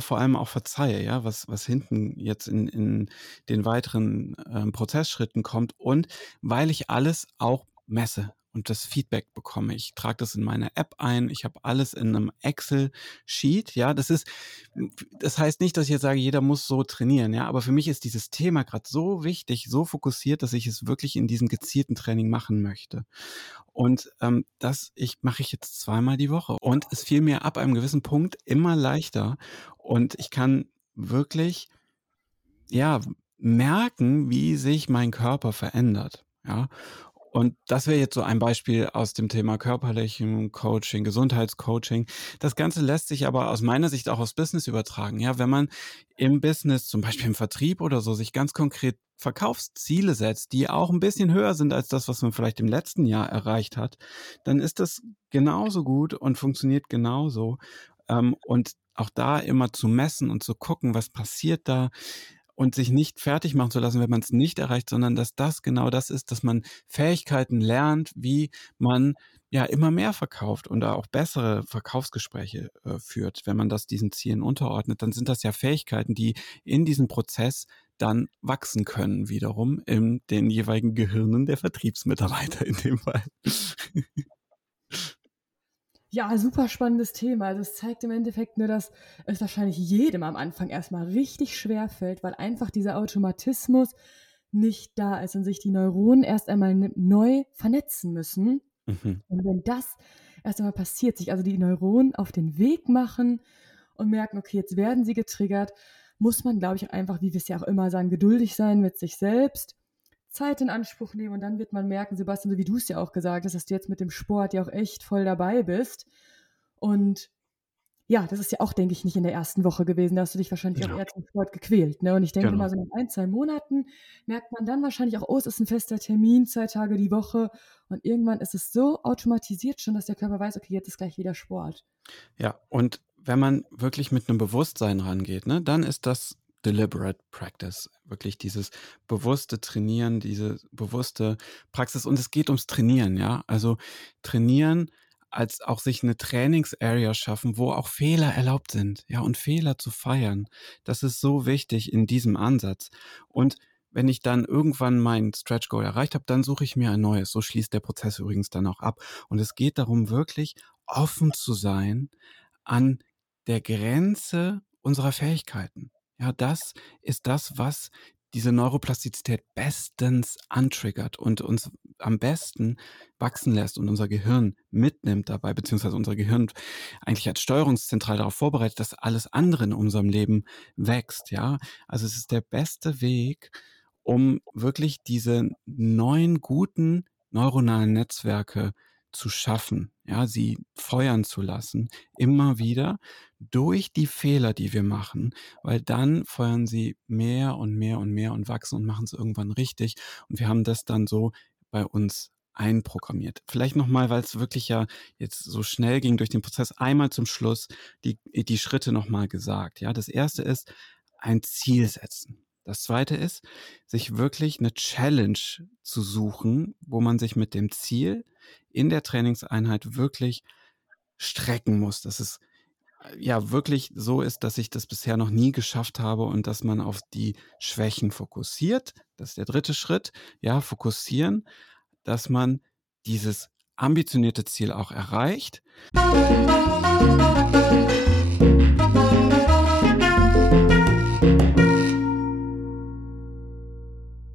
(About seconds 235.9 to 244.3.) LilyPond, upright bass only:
\new Staff \with { instrumentName = "Upright bass" } { \clef bass \time 4/4 \key bes \minor \tempo 4 = 170 bes,,2 f,4 des,4 | bes,,2 f,4 des,4 | aes,,2 ees,4 ges,,4 | f,,2 bes,,4 des,4 |
bes,,1~ | bes,,1 | }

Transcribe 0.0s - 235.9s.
vor allem auch verzeihe, ja, was, was hinten jetzt in, in den weiteren ähm, Prozessschritten kommt und weil ich alles auch messe und das Feedback bekomme. Ich trage das in meine App ein. Ich habe alles in einem Excel-Sheet. Ja, das ist, das heißt nicht, dass ich jetzt sage, jeder muss so trainieren. Ja, aber für mich ist dieses Thema gerade so wichtig, so fokussiert, dass ich es wirklich in diesem gezielten Training machen möchte. Und ähm, das ich mache ich jetzt zweimal die Woche. Und es fiel mir ab einem gewissen Punkt immer leichter. Und ich kann wirklich, ja, merken, wie sich mein Körper verändert. Ja, und das wäre jetzt so ein Beispiel aus dem Thema körperlichem Coaching, Gesundheitscoaching. Das Ganze lässt sich aber aus meiner Sicht auch aufs Business übertragen. Ja, wenn man im Business, zum Beispiel im Vertrieb oder so, sich ganz konkret Verkaufsziele setzt, die auch ein bisschen höher sind als das, was man vielleicht im letzten Jahr erreicht hat, dann ist das genauso gut und funktioniert genauso. Ähm, und auch da immer zu messen und zu gucken, was passiert da, und sich nicht fertig machen zu lassen, wenn man es nicht erreicht, sondern dass das genau das ist, dass man Fähigkeiten lernt, wie man ja immer mehr verkauft und da auch bessere Verkaufsgespräche äh, führt. Wenn man das diesen Zielen unterordnet, dann sind das ja Fähigkeiten, die in diesem Prozess dann wachsen können, wiederum in den jeweiligen Gehirnen der Vertriebsmitarbeiter in dem Fall. Ja, super spannendes Thema. Also es zeigt im Endeffekt nur, dass es wahrscheinlich jedem am Anfang erstmal richtig schwer fällt, weil einfach dieser Automatismus nicht da ist und sich die Neuronen erst einmal neu vernetzen müssen. Mhm. Und wenn das erst einmal passiert, sich also die Neuronen auf den Weg machen und merken, okay, jetzt werden sie getriggert, muss man, glaube ich, einfach, wie wir es ja auch immer sagen, geduldig sein mit sich selbst Zeit in Anspruch nehmen und dann wird man merken, Sebastian, so wie du es ja auch gesagt hast, dass du jetzt mit dem Sport ja auch echt voll dabei bist. Und ja, das ist ja auch, denke ich, nicht in der ersten Woche gewesen. Da hast du dich wahrscheinlich ja. auch eher zum Sport gequält. Ne? Und ich denke genau. mal, so in ein, zwei Monaten merkt man dann wahrscheinlich auch, oh, es ist ein fester Termin, zwei Tage die Woche. Und irgendwann ist es so automatisiert schon, dass der Körper weiß, okay, jetzt ist gleich wieder Sport. Ja, und wenn man wirklich mit einem Bewusstsein rangeht, ne, dann ist das deliberate practice, wirklich dieses bewusste Trainieren, diese bewusste Praxis. Und es geht ums Trainieren, ja. Also trainieren als auch sich eine Trainingsarea schaffen, wo auch Fehler erlaubt sind, ja, und Fehler zu feiern. Das ist so wichtig in diesem Ansatz. Und wenn ich dann irgendwann mein Stretch Goal erreicht habe, dann suche ich mir ein neues. So schließt der Prozess übrigens dann auch ab. Und es geht darum, wirklich offen zu sein an der Grenze unserer Fähigkeiten. Ja, das ist das, was diese Neuroplastizität bestens antriggert und uns am besten wachsen lässt und unser Gehirn mitnimmt dabei, beziehungsweise unser Gehirn eigentlich als Steuerungszentral darauf vorbereitet, dass alles andere in unserem Leben wächst, ja. Also es ist der beste Weg, um wirklich diese neuen guten neuronalen Netzwerke zu schaffen, ja, sie feuern zu lassen, immer wieder durch die Fehler, die wir machen, weil dann feuern sie mehr und mehr und mehr und wachsen und machen es irgendwann richtig. Und wir haben das dann so bei uns einprogrammiert. Vielleicht nochmal, weil es wirklich ja jetzt so schnell ging durch den Prozess, einmal zum Schluss die, die Schritte nochmal gesagt. Ja, das erste ist ein Ziel setzen. Das zweite ist, sich wirklich eine Challenge zu suchen, wo man sich mit dem Ziel in der Trainingseinheit wirklich strecken muss, dass es äh, ja wirklich so ist, dass ich das bisher noch nie geschafft habe und dass man auf die Schwächen fokussiert. Das ist der dritte Schritt. Ja, fokussieren, dass man dieses ambitionierte Ziel auch erreicht.